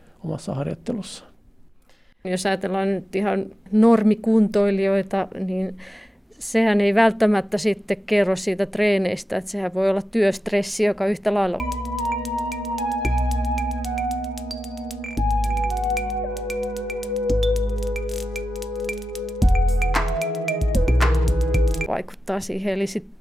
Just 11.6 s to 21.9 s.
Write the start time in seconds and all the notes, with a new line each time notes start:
Already playing: B1 A#3 B3 D#5 B5
11.72 closed hi-hat
11.85 closed hi-hat
11.99 A#5, closed hi-hat
12.05 closed hi-hat
12.12 claves
12.25 closed hi-hat
12.38 closed hi-hat
12.52 closed hi-hat, claves
12.65 closed hi-hat
12.78 G#5, closed hi-hat
12.92 closed hi-hat
13.05 B1, closed hi-hat, claves
13.18 closed hi-hat
13.31 closed hi-hat
13.45 closed hi-hat
13.58 closed hi-hat, claves
13.71 closed hi-hat
13.84 F#5, closed hi-hat
13.98 closed hi-hat, claves
14.11 closed hi-hat
14.24 closed hi-hat
14.38 closed hi-hat
14.51 closed hi-hat, claves
14.64 closed hi-hat
14.77 closed hi-hat
14.91 closed hi-hat
15.04 claves
15.06 claves
15.08 claves
15.11 claves
15.13 claves
15.15 G#1 G#3 F#4 B4 G#5, closed hi-hat, claves
15.31 closed hi-hat
15.44 closed hi-hat, claves
15.50 claves
15.57 closed hi-hat, claves
15.64 claves
15.70 F#5, closed hi-hat
15.77 closed hi-hat
15.84 closed hi-hat
15.90 closed hi-hat
15.97 closed hi-hat, claves
16.10 closed hi-hat
16.23 B4
16.37 closed hi-hat
16.50 closed hi-hat, claves
16.63 closed hi-hat
16.77 closed hi-hat
16.90 closed hi-hat, claves
17.03 closed hi-hat
17.16 closed hi-hat
17.29 G#1 G#4, closed hi-hat
17.43 closed hi-hat, claves
17.56 closed hi-hat
17.69 closed hi-hat
17.78 closed hi-hat
17.83 closed hi-hat
17.87 closed hi-hat
17.96 closed hi-hat, claves
18.09 closed hi-hat
18.11 closed hi-hat
18.14 closed hi-hat
18.16 closed hi-hat
18.18 closed hi-hat
18.20 closed hi-hat
18.36 closed hi-hat, claves
18.56 closed hi-hat
18.62 closed hi-hat
18.76 closed hi-hat
18.80 closed hi-hat
18.84 closed hi-hat
18.89 closed hi-hat, claves
18.93 closed hi-hat
18.98 closed hi-hat
19.02 closed hi-hat
19.15 closed hi-hat
19.29 closed hi-hat
19.42 E1 D#3 E3 G#4 F#5, kick, closed hi-hat
19.49 closed hi-hat
19.55 claves
19.68 open hi-hat
19.82 closed hi-hat, claves
19.95 E5, clap, closed hi-hat
20.08 closed hi-hat
20.22 closed hi-hat, claves
20.35 closed hi-hat
20.48 D#5, closed hi-hat, claves
20.61 kick, closed hi-hat
20.75 E1 B4, closed hi-hat
20.88 B1, closed hi-hat, claves
21.01 A#4, clap, closed hi-hat
21.15 closed hi-hat
21.28 B4, kick, closed hi-hat
21.41 closed hi-hat
21.54 kick, closed hi-hat, claves
21.68 E1, closed hi-hat
21.71 closed hi-hat
21.74 closed hi-hat
21.78 closed hi-hat
21.81 closed hi-hat, claves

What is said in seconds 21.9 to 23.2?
vaikuttaa siihen. Eli sit